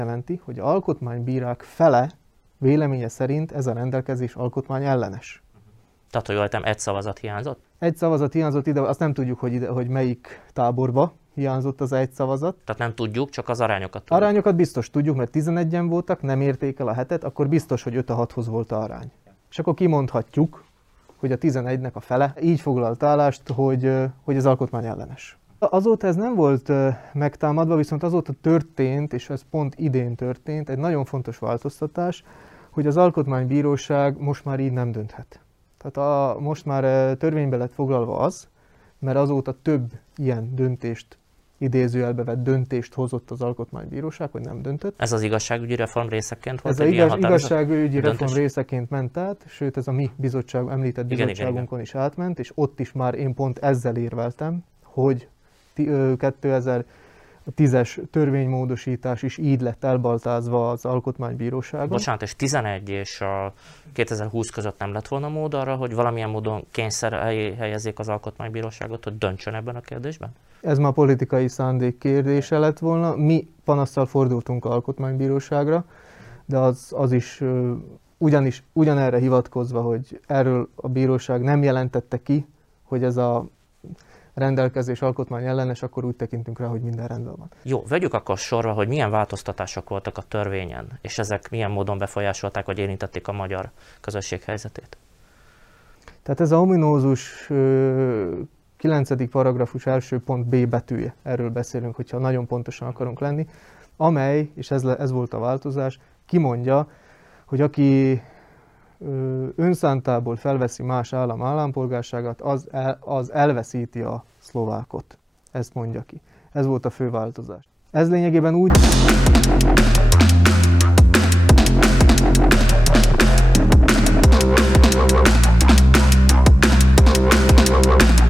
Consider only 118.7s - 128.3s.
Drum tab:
CC |x---------------|----------------|----------------|----------------|
HH |x-x-x-x-x-x-x-x-|x-x-x-x-x-x-x-x-|x-x-x-x-x-x-x-x-|x-x-x-x-x-x-x-x-|
SD |-o--o--o----oo--|-o--o-------oo--|-o--o--o----oo--|-o--o-------oo--|
BD |o-----o---------|----------o-----|o-----o---------|----------o-----|

CC |----------------|----------------|----------------|
HH |x-x-x-x-x-x-x-x-|x-x-x-x-x-x-x-x-|x-x-x-x-x-x-x-x-|
SD |-o--o--o----oo--|-o--o-------oo--|-o--o--o----oo--|
BD |o-----o---------|----------o-----|o-----o---------|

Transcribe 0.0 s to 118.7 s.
jelenti, hogy a alkotmánybírák fele véleménye szerint ez a rendelkezés alkotmány ellenes. Tehát, hogy voltam, egy szavazat hiányzott? Egy szavazat hiányzott ide, azt nem tudjuk, hogy, ide, hogy melyik táborba hiányzott az egy szavazat. Tehát nem tudjuk, csak az arányokat tudjuk. Arányokat biztos tudjuk, mert 11-en voltak, nem érték el a hetet, akkor biztos, hogy 5 a 6-hoz volt a arány. És akkor kimondhatjuk, hogy a 11-nek a fele így foglalt állást, hogy, hogy az alkotmány ellenes. Azóta ez nem volt megtámadva, viszont azóta történt, és ez pont idén történt, egy nagyon fontos változtatás, hogy az alkotmánybíróság most már így nem dönthet. Tehát a, most már törvénybe lett foglalva az, mert azóta több ilyen döntést idézőjelbe vett döntést hozott az Alkotmánybíróság, hogy nem döntött. Ez az igazságügyi reform részeként volt? Ez az igaz, igazságügyi reform döntés? részeként ment át, sőt ez a mi bizottság, említett igen, bizottságunkon igen, igen. is átment, és ott is már én pont ezzel érveltem, hogy 2000 a tízes törvénymódosítás is így lett elbaltázva az Alkotmánybíróságon. Bocsánat, és 11 és a 2020 között nem lett volna mód arra, hogy valamilyen módon kényszer helyezzék az Alkotmánybíróságot, hogy döntsön ebben a kérdésben? Ez már politikai szándék kérdése lett volna. Mi panasztal fordultunk Alkotmánybíróságra, de az, az is ugyanis, ugyanerre hivatkozva, hogy erről a bíróság nem jelentette ki, hogy ez a rendelkezés alkotmány ellenes, akkor úgy tekintünk rá, hogy minden rendben van. Jó, vegyük akkor sorra, hogy milyen változtatások voltak a törvényen, és ezek milyen módon befolyásolták, vagy érintették a magyar közösség helyzetét. Tehát ez a ominózus 9. paragrafus első pont B betűje, erről beszélünk, hogyha nagyon pontosan akarunk lenni, amely, és ez, ez volt a változás, kimondja, hogy aki önszántából felveszi más állam állampolgárságát, az, el, az elveszíti a szlovákot. Ezt mondja ki. Ez volt a fő változás. Ez lényegében úgy